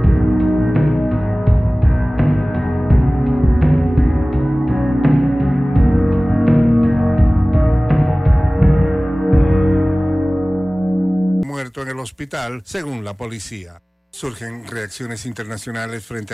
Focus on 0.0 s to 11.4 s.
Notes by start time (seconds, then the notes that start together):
Already playing: A#5
0.03 G#1 G#2 D#3 F#3 B3 D#4 G#4 D#5 B5, kick, closed hi-hat
0.07 D#4 G#4
0.40 closed hi-hat
0.57 A#1 F#3 B3 D#4
0.75 B1, snare, closed hi-hat
1.11 G#1 D#3 F#3 B3 D#4, closed hi-hat
1.47 G#1, kick, closed hi-hat
1.82 B1 D#3 F#3 B3 D#4, kick, closed hi-hat
2.18 G#1, snare, closed hi-hat
2.36 F#3 B3 D#4
2.53 F1 D#3 F#3 B3 D#4, closed hi-hat
2.88 C#2 C#3 F3 G#3 B3 C#4 F#4 C#5 F#5, kick, closed hi-hat
2.93 F#4 G#4
3.26 closed hi-hat
3.43 D#2 G#3 B3 F#4, kick
3.61 F2, snare, closed hi-hat
3.97 D#2 C#3 G#3 B3 D#4 F#4, kick, closed hi-hat
4.32 C#2 D#4, closed hi-hat
4.68 B1 C#3 G#3 B3 C#4 F#4, closed hi-hat
5.04 B1, snare, closed hi-hat
5.23 G#3 B3 F#4
5.39 C#2 C#3 F#3 G#3 B3 C#4 F#4 G#4, closed hi-hat
5.74 F#1 F#3 A#3 C#4 D#4 A#4 D#5 C#6, kick, closed hi-hat
5.79 A#4
6.12 closed hi-hat
6.29 G#1 C#4 D#4 A#4
6.47 A#1, snare, closed hi-hat
6.82 F#1 F#3 C#4 D#4 A#4, closed hi-hat
7.18 F#1, kick, closed hi-hat
7.53 A#1 F#3 C#4 D#4 A#4 D#5, kick, closed hi-hat
7.89 F#1 F#5, snare, closed hi-hat
8.07 C#4 D#4 A#4 G#5
8.25 F1 F#3 C#4 D#4 A#4, kick, closed hi-hat
8.56 F#3
8.61 F#1 F#3 C#4 D#4 A#4 D#5 F#5, kick, snare
8.68 D#4 A#4
8.74 A#4
9.27 F#3 C#4
9.33 F#1 F#3 C#4 D#4, kick, crash
9.38 D#4 A#4
9.45 A#4